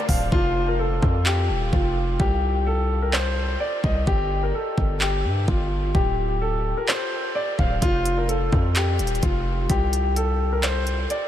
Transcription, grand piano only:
0.09 F5
0.32 F4
0.68 A#4
0.79 A4
1.26 G4
1.73 F4
2.20 G4
2.67 A4
3.02 A#4
3.13 C5
3.60 D5
3.84 D#5
4.07 G4
4.43 A#4
4.54 A4
5.01 G4
5.48 F4
5.95 G4
6.41 A4
6.77 A#4
6.88 C5
7.35 D5
7.59 F5
7.82 F4
8.18 A#4
8.29 A4
8.76 G4
9.23 F4
9.70 G4
10.16 A4
10.52 A#4
10.63 C5
11.10 D5

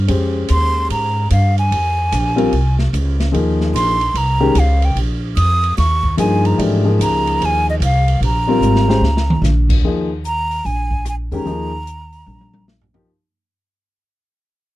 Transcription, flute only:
0.51 C6
0.92 A#5
1.32 F5
1.59 G#5
3.75 C6
4.17 A#5
4.59 F5
4.85 G5
5.37 D#6
5.78 C#6
6.19 G#5
6.46 A#5
7.03 A#5
7.45 G#5
7.70 D#5
7.84 F5
8.25 A#5
10.26 A#5
10.66 G#5
11.09 G#5
11.35 A#5

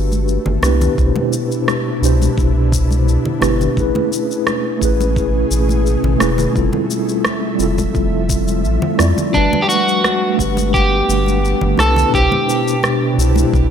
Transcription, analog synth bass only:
Already playing: G1
0.46 G1
0.62 C2
0.98 C2
2.02 C2
2.38 C2
3.42 G1
3.77 A1
4.82 A1
5.51 A1
6.03 A1
6.20 E1
6.56 F1
7.59 F1
7.95 F1
8.65 A1
8.99 F2
9.34 G1
10.39 G1
11.09 G1
11.62 G1
11.78 C2
12.14 C2
13.18 C2
13.53 C2

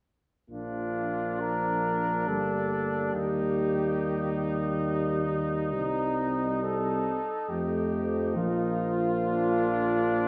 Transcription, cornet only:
0.51 F4
1.40 A#4
2.27 A4
3.14 G4
5.73 D#4
6.63 A4
7.49 G4
8.36 F4

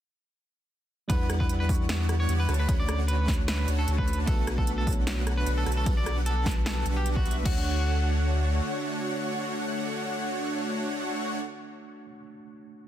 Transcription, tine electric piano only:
1.08 G3 D4 E4 B4 F#5
1.67 G3 D4 E4 F#5
1.71 C#6
2.67 A3 C#4 D4 F#4 C#5
3.26 A3 D4 F#4 C#5
4.26 A3 B3 D4 F#4 B4
4.85 A3 B3 D4 F#4
4.89 C#5
5.85 G3 B3 D4 F#4 B4
6.44 G3 B3 D4 F#4 B4
7.42 A3 D4
7.47 F#4 C#5

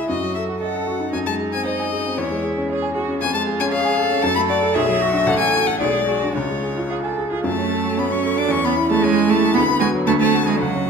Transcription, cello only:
0.08 F#4
0.61 A4
1.12 D#4
2.17 E4
2.70 G#4
2.94 F#4
3.20 F4
3.72 G#4
3.97 A4
4.75 G#4
5.01 F#4
5.27 A4
5.80 G#4
6.07 F#4
6.34 F4
6.89 G#4
7.02 A4
7.31 G#4
7.45 A3
7.98 B3
8.11 C#4
8.38 D4
8.51 C#4
8.66 B3
8.90 A3
9.02 G#3
9.30 A3
9.54 B3
9.79 G#3
10.06 A3
10.19 A3
10.46 G#3
10.58 F#3

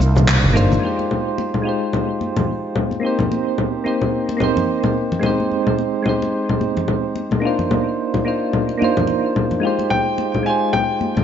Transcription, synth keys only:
Already playing: A#3 D4 D#4 F4 C5
0.53 A#3 D4 D#4 F4 C5
0.80 G#3 D#4 F4
0.85 G4 C5
1.62 G#3 D#4 F4
1.67 G4 C5
3.00 A#3 C4 D#4
3.05 G4 C5
3.84 A#3 C4 D#4 G4 C5
4.37 A#3 C4 D#4
4.42 G4 C5
5.19 G#3 C4 D#4
5.25 G4 C5
6.02 G#3 C4 D#4
6.08 G4 C5
7.40 A#3 D4 D#4
7.45 F4 C5
8.25 A#3 D4 D#4 F4 C5
8.78 A#3 D4 D#4
8.82 F4 C5
9.60 G#3 D#4 F4
9.65 G4 C5
10.43 G#3 D#4 F4
10.48 G4 C5

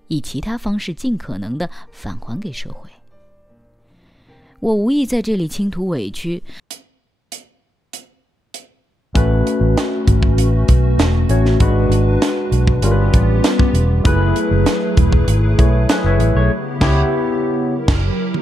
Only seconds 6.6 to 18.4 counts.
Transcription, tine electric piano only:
9.14 A3 C#4 F#4 B4
11.29 A3 C#4 F#4 C#5
11.60 G#3 D4 F#4 B4
12.83 G3 C#4 F4 A#4
12.91 B4
14.04 A3 E4 G#4 B4
15.58 A3 E4 G#4 C#5
15.89 G#4 B4
16.06 C#5 E5
16.36 A4 C#5
16.81 B3 E4 G4 C#5

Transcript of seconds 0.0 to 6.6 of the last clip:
以其他方式尽可能的返还给社会。我无意在这里倾吐委屈，